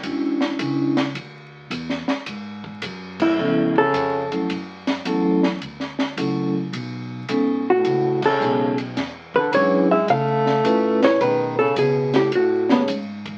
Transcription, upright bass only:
X:1
M:4/4
L:1/8
Q:"Swing" 1/4=108
K:Emix
V:1 name="Upright bass" clef=bass
E,,2 C,,2 D,,2 E,, z | G,,2 F,,2 C,,2 ^E,,2 | F,,2 E,,2 D,,2 C,,2 | B,,,2 A,,,2 C,,2 B,,,2 |
E,,2 G,,2 C,2 A,,2 | B,,2 C,2 A,,2 G,,2 |]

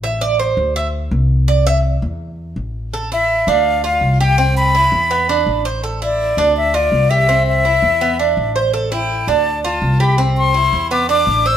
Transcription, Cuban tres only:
X:1
M:4/4
L:1/8
Q:1/4=166
K:Am
V:1 name="Cuban tres"
e d c2 e z3 | d e z6 | A E2 D2 F2 G | C2 E2 B, D2 c |
A E2 D2 F2 G | C2 E2 B, D2 c | A E2 D2 F2 G | C2 E2 B, D2 c |]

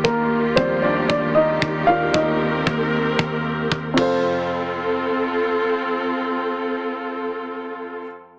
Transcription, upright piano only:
X:1
M:4/4
L:1/8
Q:1/4=115
K:Fmix
V:1 name="Upright piano"
[B,B]2 [Cc] [Dd] [Dd] [Ee]2 [Ff] | [Ee]6 z [CFAc]- | [CFAc]8- | [CFAc]8 |]
V:2 name="Upright piano" clef=bass
z2 [F,G,d]4- [F,G,d] [E,B,D] | z6 z F,,- | F,,8- | F,,8 |]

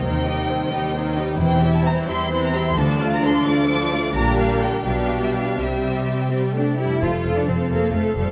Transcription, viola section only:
X:1
M:6/8
L:1/8
Q:3/8=87
K:Cdor
V:1 name="Viola section"
[E,C] [G,E] [E,C] [G,E] [E,C] [G,E] | [K:F] [E,C] [G,E] [E,C] [G,E] [E,C] [G,E] | [F,D] [A,F] [F,D] [A,F] [F,D] [A,F] | [G,D]3 [G,D]3 |
[G,C]3 G, A, G, | A A A A A A |]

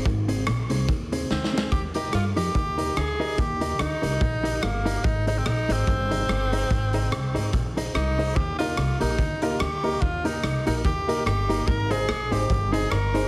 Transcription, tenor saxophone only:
X:1
M:4/4
L:1/16
Q:"Swing" 1/4=145
K:Eb
V:1 name="Tenor saxophone"
z12 C4 | G2 G2 F2 G6 A4 | G4 E8 B,4 | E2 E C E2 C8- C2- |
C8- C z3 E4 | G2 F4 E4 F2 G4 | F2 E4 E2 G4 G4 | B2 A4 G4 A2 B4 |]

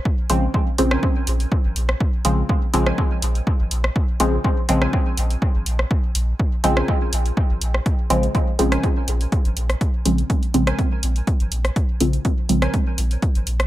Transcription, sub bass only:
X:1
M:4/4
L:1/16
Q:1/4=123
K:Bbm
V:1 name="Sub bass" clef=bass
z2 B,,, z3 B,,, z3 B,,, z2 A,,, B,,, z | z2 B,,, z3 B,,, z3 B,,, z2 A,,, B,,, z | z2 B,,, z3 B,,, z3 B,,, z2 A,,, B,,, z | z2 B,,, z3 B,,, z3 B,,, z2 A,,, B,,, z |
z2 B,,, z3 B,,, z3 B,,, z2 A,,, B,,, z | z2 B,,, z3 B,,, z3 B,,, z2 A,,, B,,, z | z2 B,,, z3 B,,, z3 B,,, z2 A,,, B,,, z |]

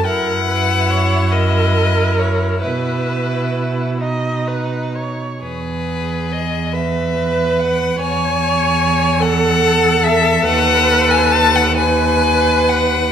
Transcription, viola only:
X:1
M:6/8
L:1/8
Q:3/8=46
K:E
V:1 name="Viola"
^A B c A3 | B3 d B c | z3 B3 | c3 A3 |
B3 B3 |]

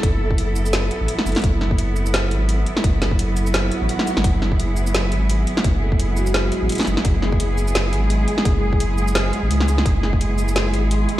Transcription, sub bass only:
X:1
M:4/4
L:1/16
Q:"Swing 16ths" 1/4=171
K:F#m
V:1 name="Sub bass" clef=bass
F,,,8- F,,,2 z A,,, z2 F,,, z | F,,,8- F,,,2 G,,,4 z2 | F,,,8- F,,,2 z A,,, z3 G,,, | F,,,8- F,,,2 G,,,4 z2 |
F,,,8- F,,,2 z A,,, z2 F,,, z | F,,,8- F,,,2 G,,,4 z2 | F,,,8- F,,,2 z A,,, C,,4 | F,,,8- F,,,2 G,,,4 z2 |]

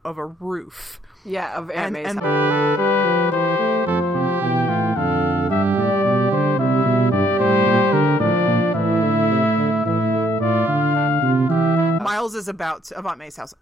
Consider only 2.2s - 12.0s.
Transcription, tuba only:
X:1
M:3/4
L:1/8
Q:1/4=110
K:F
V:1 name="Tuba" clef=bass
z6 | F,, C, =B,, A,, F,,2 | G,, A,, =B,, D, C, B,, | [K:Dm] G,, A,, B,, D, A,, B,, |
A,,4 A,,2 | A,, D,2 C, E,2 |]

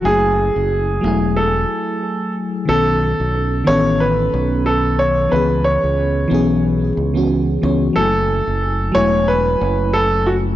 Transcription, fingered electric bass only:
X:1
M:4/4
L:1/16
Q:"Swing 16ths" 1/4=91
K:F#dor
V:1 name="Fingered electric bass" clef=bass
F,,,3 F,,,3 E,,,4 z6 | B,,,3 B,,,3 A,,,4 B,,,6 | C,,3 C,,3 B,,,4 C,,4 C,, z | F,,,3 F,,,3 E,,,4 F,,,6 |]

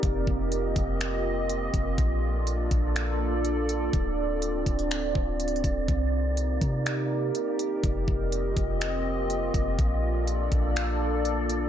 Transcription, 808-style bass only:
X:1
M:4/4
L:1/8
Q:1/4=123
K:Fmix
V:1 name="808-style bass" clef=bass
F,,, F,,,2 F,,,4 F,,, | B,,,3 B,,,4- B,,, | D,,,3 D,,,2 D,,,2 D,,, | C,,3 C,3 z2 |
F,,, F,,,2 F,,,4 F,,, | B,,,3 B,,,4- B,,, |]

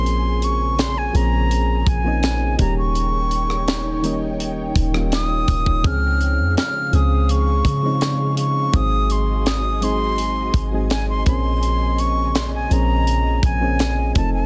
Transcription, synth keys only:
X:1
M:4/4
L:1/16
Q:1/4=83
K:Bbm
V:1 name="Synth keys"
[F,B,CDA]4 z2 [F,B,CDA]4 z [F,B,CDE]3 [E,=G,B,D=G]2- | [E,=G,B,D=G]4 z2 [E,G,B,DE]4 z [E,G,B,DF]4 z | [F,A,CDA]4- [F,A,CDA] z [F,A,CDA]4 z [F,A,CDE]4 z | [G,A,CEA]4- [G,A,CEA] z [G,A,CEA]4 z [G,A,CEA]3 [F,B,CDA]2- |
[F,B,CDA]4 z2 [F,B,CDA]4 z [F,B,CDA]3 [F,=A,CE=A]2 |]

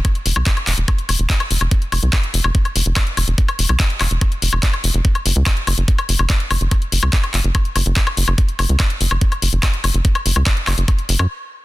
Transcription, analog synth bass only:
X:1
M:4/4
L:1/16
Q:1/4=144
K:Gblyd
V:1 name="Analog synth bass" clef=bass
z2 F,,, C,, z2 F,,, F,,, z2 F,,, F,,, z2 F,,, F,,, | z2 F,,, C,, z2 F,,, F,,, z2 F,,, F,,, z2 F,,, F,,, | z2 F,,, C,, z2 F,,, F,,, z2 F,,, F,,, z2 F,,, F,,, | z2 G,,, D,, z2 G,,, G,,, z2 G,,, G,,, z2 G,,, G,,, |
z2 G,,, D,, z2 G,,, G,,, z2 G,,, G,,, z2 G,,, G,,, | z2 G,,, D,, z2 G,,, G,,, z2 G,,, G,,, z2 G,,, G,,, | z2 G,,, D,, z2 G,,, G,,, z2 G,,, G,, z4 |]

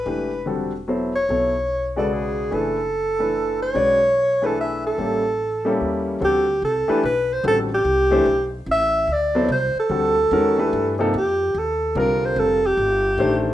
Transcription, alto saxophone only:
X:1
M:3/4
L:1/8
Q:"Swing" 1/4=146
K:Bphr
V:1 name="Alto saxophone"
B2 z3 ^c- | ^c3 A ^G2 | A4- A ^c- | ^c3 A e A- |
A4 z2 | [K:Fmix] G2 A2 =B c | A G4 z | =e2 d2 c A- |
A4- A z | G2 A2 B c | A G4 z |]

